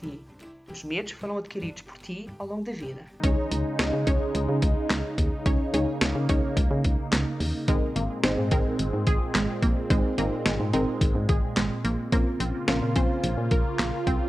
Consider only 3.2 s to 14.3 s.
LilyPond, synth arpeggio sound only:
\new Staff \with { instrumentName = "Synth arpeggio sound" } { \time 4/4 \key aes \major \tempo 4 = 108 r1 | r1 | aes8 bes8 aes8 c'8 r8 aes'8 aes8 bes8 | aes8 bes8 aes8 c'8 r8 aes'8 aes8 bes8 |
bes8 c'8 bes8 des'8 r8 bes'8 bes8 c'8 | }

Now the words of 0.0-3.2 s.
ti. Os medos foram adquiridos por ti ao longo da vida,